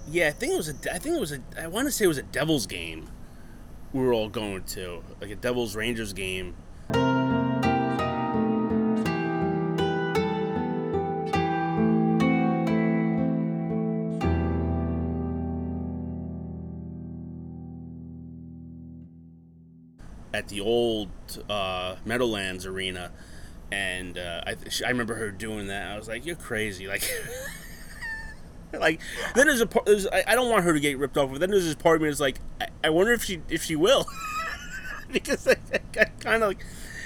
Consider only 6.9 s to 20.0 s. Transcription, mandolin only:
6.94 7.60 A#4 medium
7.63 7.95 G4 soft
7.99 9.01 D#4 soft
9.06 9.74 G4 medium
9.78 10.13 B4 medium
10.15 11.29 A4 medium
11.33 12.16 G4 medium
12.20 12.63 F#4 soft
12.67 13.13 E4 soft
14.21 19.01 G4 soft

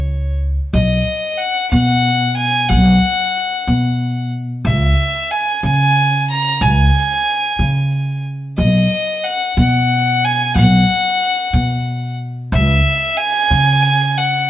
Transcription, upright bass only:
0.00 0.57 C#2 medium
0.73 1.01 B1 loud
1.72 2.71 B2 loud
2.70 2.97 B1 loud
3.67 4.66 B2 loud
4.65 4.92 C#2 loud
5.63 6.63 C#3 loud
6.61 6.88 C#2 loud
7.59 8.59 C#3 loud
8.58 8.85 B1 medium
9.57 10.57 B2 loud
10.55 10.82 B1 loud
11.53 12.54 B2 loud
12.52 12.80 C#2 loud
13.51 14.50 C#3 loud

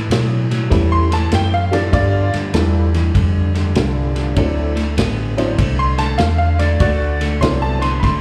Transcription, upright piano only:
0.92 1.12 C6 loud
1.13 1.33 A5 medium
1.35 1.54 G5 loud
1.54 1.73 F5 loud
1.73 1.92 D5 medium
1.93 2.31 F4 medium
1.93 2.33 D5 loud
5.79 5.99 C6 loud
5.99 6.19 A5 medium
6.18 6.37 F5 medium
6.38 6.59 F5 loud
6.59 6.79 D5 medium
6.81 7.18 F#4 medium
6.81 7.20 D5 loud
7.41 7.61 C6 medium
7.62 7.82 A5 medium
7.82 8.02 C6 medium
8.00 8.04 B5 medium
8.04 8.20 C6 medium

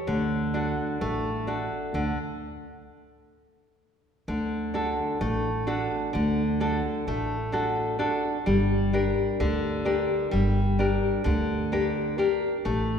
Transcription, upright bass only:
0.08 0.73 D2 medium
1.02 1.67 A1 medium
1.94 2.11 D2 medium
4.28 4.93 D2 medium
5.21 5.86 A1 medium
6.15 6.80 D2 loud
7.07 8.05 A1 medium
8.47 9.12 G1 medium
9.40 10.06 D2 medium
10.33 10.98 G1 medium
11.26 12.24 D2 medium
12.66 12.99 A1 medium

